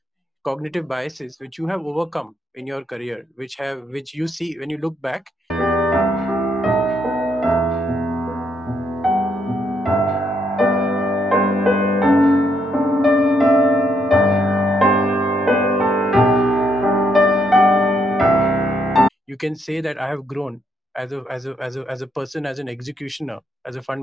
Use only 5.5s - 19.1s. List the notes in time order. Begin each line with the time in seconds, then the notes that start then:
Already playing: E2 D5
5.58 B3 G4
5.92 C2 E5
6.28 E4 G4
6.64 B1 D#5
7.04 B3 B4
7.43 E2 E5
7.88 B2
8.27 B3
8.67 B2
9.04 G3 F#5
9.47 B2
9.86 G1 G2 E5
10.59 G3 B3 B4 D5
11.31 G3 B3 B4 C5
11.66 B4
12.02 F#1 F#2 A4
12.73 C4 D4 A4
13.04 D5
13.40 C4 D4 A4 E5
14.11 G1 G2 D5
14.81 B3 D4 G4 C5
15.47 B3 D4 G4 B4
15.80 A4
16.13 B1 B2 G4
16.82 G3 D4 G4
17.15 D5
17.52 G3 D4 G4 F#5
18.20 C1 C2 E5
18.96 G3 C4 G4 A5